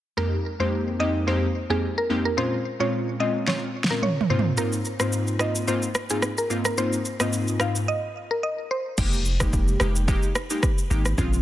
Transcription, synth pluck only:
0.18 0.30 A#4 loud
0.60 0.71 C5 medium
1.00 1.13 D#5 medium
1.28 1.40 C5 medium
1.70 1.81 G#4 medium
1.98 2.08 A#4 medium
2.25 2.36 A#4 medium
2.38 2.50 C5 loud
2.80 2.91 C#5 medium
3.20 3.33 D#5 medium
3.48 3.61 C#5 medium
3.90 4.01 A#4 medium
4.03 4.16 C#5 medium
4.30 4.43 C5 medium
4.58 4.71 A#4 loud
5.01 5.11 C5 medium
5.41 5.53 D#5 medium
5.68 5.81 C5 medium
6.11 6.21 G#4 medium
6.38 6.48 A#4 medium
6.66 6.76 A#4 medium
6.78 6.91 C5 loud
7.21 7.31 D#5 medium
7.61 7.73 F5 medium
7.88 8.01 D#5 medium
8.31 8.41 A#4 medium
8.43 8.56 D#5 medium
8.71 8.84 C5 medium

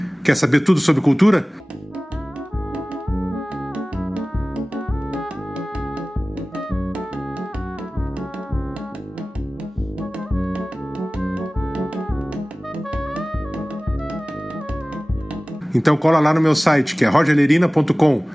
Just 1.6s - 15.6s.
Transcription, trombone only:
1.95 2.02 E4 medium
2.36 2.43 E4 medium
2.75 2.81 E4 medium
2.94 3.00 E4 medium
3.34 3.41 C#4 medium
3.75 3.82 C#4 medium
4.15 4.23 C#4 medium
4.56 4.62 C#4 medium
4.72 4.79 C#4 medium
5.12 5.20 C#4 medium
5.54 5.61 C#4 medium
5.96 6.04 C#4 soft
6.35 6.42 C#4 medium
6.54 6.61 C#4 medium
6.95 7.02 A3 medium
7.37 7.44 A3 medium
7.78 7.85 A3 medium
8.18 8.24 A3 medium
8.36 8.42 A3 soft
8.78 8.84 G#3 medium
9.18 9.25 G#3 medium
9.60 9.67 G#3 medium
9.98 10.05 G#3 medium
10.16 10.22 G#3 medium
10.58 10.64 A3 medium
10.99 11.05 A3 medium
11.38 11.45 A3 medium
11.77 11.83 A3 medium
11.94 12.01 A3 medium
12.35 12.41 G#3 medium
12.74 12.81 G#3 medium
13.15 13.22 G#3 medium
13.56 13.62 G#3 medium
13.71 13.78 G#3 medium
14.11 14.18 G#3 medium
14.53 14.60 G#3 soft
14.93 15.00 G#3 soft
15.31 15.38 G#3 medium
15.50 15.56 G#3 medium

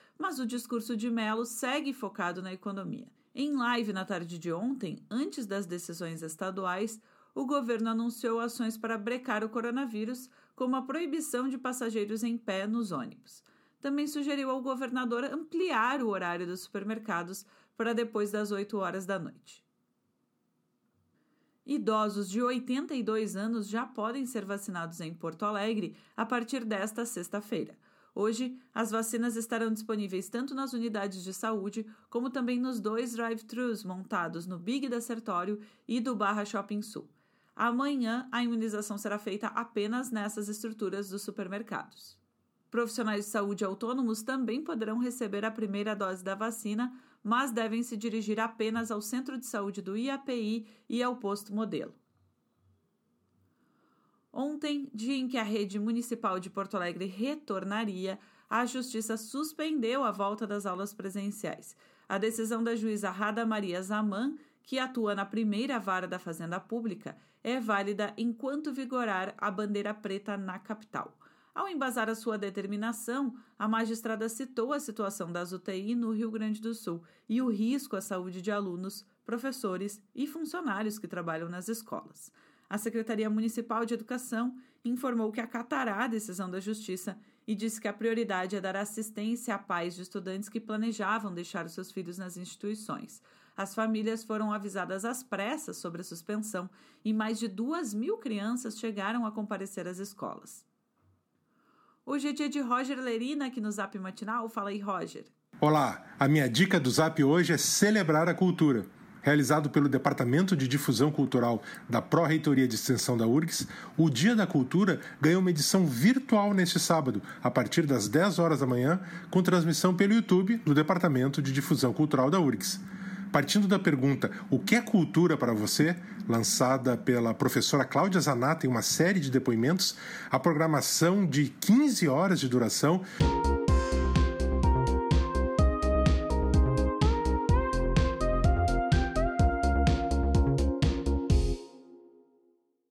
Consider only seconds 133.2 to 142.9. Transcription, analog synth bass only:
133.20 133.31 C#2 loud
133.44 133.55 C#2 loud
133.68 133.79 C2 loud
133.92 134.02 C2 loud
134.04 134.14 C2 medium
134.16 134.26 C2 loud
134.39 134.50 C2 medium
134.51 134.62 C2 loud
134.63 134.74 C2 loud
134.75 134.86 C3 medium
134.87 134.98 C2 loud
135.11 135.22 C2 loud
135.35 135.45 C2 medium
135.59 135.69 C2 loud
135.83 135.93 C2 loud
135.94 136.05 C2 medium
136.07 136.17 C2 loud
136.30 136.41 C2 loud
136.42 136.52 C2 loud
136.54 136.64 C2 loud
136.66 136.76 C3 medium
136.78 136.88 C2 loud
137.02 137.12 C2 loud
137.25 137.36 C2 loud
137.49 137.60 F1 loud
137.73 137.83 F1 loud
137.85 137.95 F1 loud
137.97 138.07 F1 loud
138.20 138.31 F1 medium
138.32 138.43 F1 loud
138.44 138.55 F1 loud
138.56 138.67 F2 loud
138.68 138.79 F1 loud
138.92 139.02 F1 loud
139.16 139.26 F1 loud
139.39 139.50 C#2 loud
139.63 139.74 C#2 loud
139.75 139.86 C#2 loud
139.87 139.98 C#2 loud
140.11 140.21 C#2 loud
140.23 140.33 C#2 loud
140.35 140.45 C#2 loud
140.46 140.57 C#3 medium
140.58 140.69 C#2 loud
140.82 140.93 C#2 loud
141.06 141.17 C#2 loud
141.30 141.52 F1 loud

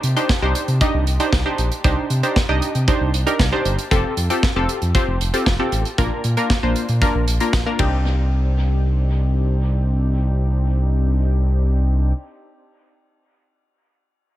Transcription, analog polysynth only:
0.16 0.30 D4 medium
0.16 0.31 D#4 medium
0.16 0.30 G4 medium
0.16 0.30 C5 medium
0.42 0.65 D4 medium
0.42 0.65 D#4 medium
0.42 0.65 G4 medium
0.42 0.65 C5 medium
0.81 1.04 D4 medium
0.81 1.04 D#4 medium
0.81 1.04 G4 medium
0.81 1.04 D#5 medium
1.20 1.34 D4 medium
1.20 1.34 D#4 medium
1.20 1.34 G4 medium
1.20 1.34 C5 loud
1.46 1.69 D4 medium
1.46 1.69 D#4 medium
1.46 1.69 G4 medium
1.46 1.69 C5 medium
1.84 2.08 D4 medium
1.84 2.08 D#4 medium
1.84 2.08 G4 medium
1.84 2.08 C5 loud
2.23 2.37 D4 medium
2.23 2.37 D#4 medium
2.23 2.37 G4 medium
2.23 2.37 C5 medium
2.49 2.72 D4 medium
2.49 2.72 D#4 medium
2.49 2.72 G4 medium
2.49 2.72 D#5 medium
2.88 3.11 D4 medium
2.88 3.11 D#4 medium
2.88 3.11 G4 medium
2.88 3.11 C5 medium
3.26 3.41 D4 medium
3.26 3.41 D#4 medium
3.26 3.40 G4 medium
3.26 3.41 A#4 medium
3.52 3.76 D4 medium
3.52 3.76 D#4 medium
3.52 3.76 G4 medium
3.52 3.76 C5 medium
3.91 4.14 C4 medium
3.91 4.14 F4 medium
3.91 4.14 G4 medium
3.91 4.14 A4 loud
4.30 4.44 C4 medium
4.30 4.44 F4 medium
4.30 4.44 G4 medium
4.30 4.44 A4 medium
4.56 4.79 C4 medium
4.56 4.79 F4 medium
4.56 4.79 G4 medium
4.56 4.79 A4 medium
4.95 5.18 C4 medium
4.95 5.18 F4 medium
4.95 5.18 G4 medium
4.95 5.18 C5 medium
5.34 5.48 C4 medium
5.34 5.48 F4 medium
5.34 5.48 G4 medium
5.34 5.48 A4 medium
5.59 5.83 C4 medium
5.59 5.83 F4 medium
5.59 5.83 G4 medium
5.59 5.83 A4 medium
5.98 6.21 A#3 medium
5.98 6.21 D4 medium
5.98 6.21 F4 medium
5.98 6.21 A#4 medium
6.37 6.51 A#3 medium
6.37 6.51 D4 medium
6.37 6.51 F4 medium
6.37 6.51 A#4 medium
6.63 6.86 A#3 medium
6.63 6.86 D4 medium
6.63 6.86 F4 medium
6.63 6.86 C5 medium
7.02 7.25 A#3 medium
7.02 7.25 D4 medium
7.02 7.25 F4 medium
7.02 7.25 A#4 medium
7.40 7.54 A#3 medium
7.40 7.55 D4 medium
7.40 7.54 F4 medium
7.40 7.54 A#4 medium
7.66 7.79 A#3 medium
7.66 7.78 D4 medium
7.66 7.79 F4 medium
7.66 7.79 A#4 medium
7.79 12.13 C4 medium
7.79 12.13 D4 medium
7.79 12.13 D#4 medium
7.79 12.13 G4 medium

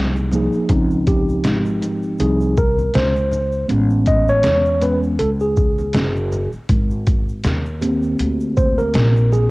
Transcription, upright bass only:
0.00 0.51 C2 medium
0.54 muted upright bass stroke soft
0.69 1.41 C#2 loud
1.45 2.16 G#1 medium
2.20 2.91 C2 loud
2.95 3.66 C#2 medium
3.70 4.41 A1 loud
4.45 5.16 E2 medium
5.20 5.91 C#2 medium
5.94 6.51 F#1 medium
6.54 muted upright bass stroke soft
6.69 7.41 G#1 medium
7.45 8.16 D#2 loud
8.20 8.91 D2 medium
8.95 9.50 A#1 loud

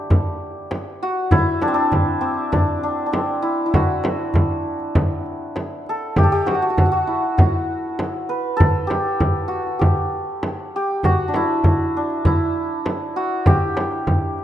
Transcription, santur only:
0.00 1.62 D4 medium
0.00 1.31 E4 medium
0.00 1.09 G4 medium
1.03 3.74 F#4 medium
1.31 3.42 E4 loud
1.62 1.74 D4 medium
1.68 2.20 C4 medium
1.74 2.52 D4 medium
2.21 3.12 C4 medium
2.52 2.83 D4 medium
2.83 3.06 D4 medium
3.06 6.79 D4 medium
3.13 7.13 C4 medium
3.42 3.66 E4 medium
3.66 7.07 E4 medium
3.74 6.24 F#4 medium
5.89 6.23 A4 medium
6.18 6.32 G4 medium
6.24 8.56 A4 medium
6.32 6.52 G4 medium
6.46 6.54 F#4 medium
6.55 6.62 F#4 medium
6.62 6.69 F#4 medium
6.70 6.78 F#4 medium
6.78 6.85 F#4 medium
6.86 6.91 F#4 medium
6.92 7.37 F#4 medium
7.07 10.56 E4 medium
7.38 8.93 F#4 medium
8.29 11.03 B4 medium
8.57 11.49 A4 medium
8.87 9.54 G4 medium
9.48 9.85 F#4 medium
9.79 10.75 G4 medium
10.76 11.11 G4 medium
11.05 13.16 F#4 medium
11.28 11.96 D4 medium
11.36 12.26 E4 medium
11.97 14.44 D4 medium
12.27 14.44 E4 medium
13.16 13.53 F#4 medium
13.47 14.44 G4 medium

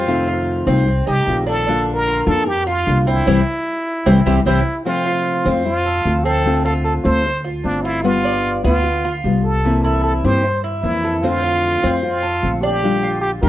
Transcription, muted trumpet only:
0.00 0.63 F4 medium
1.07 1.44 G4 loud
1.48 1.91 A4 medium
1.94 2.29 A#4 loud
2.27 2.49 A4 loud
2.48 2.69 G4 loud
2.67 3.08 F4 loud
3.07 4.46 E4 medium
4.47 4.83 E4 medium
4.85 5.61 F4 loud
5.65 6.26 F4 loud
6.24 6.64 A4 medium
6.65 6.74 A4 medium
6.84 6.94 A4 medium
7.04 7.42 C5 loud
7.64 7.85 D4 medium
7.83 8.06 E4 medium
8.04 8.63 F4 loud
8.63 9.13 F4 loud
9.43 9.81 A4 medium
9.83 10.02 A4 medium
10.04 10.13 A4 medium
10.24 10.61 C5 medium
10.82 11.24 E4 medium
11.22 12.02 F4 loud
12.03 12.63 F4 medium
12.61 13.20 G4 medium
13.21 13.30 G4 medium
13.42 13.48 A#4 medium

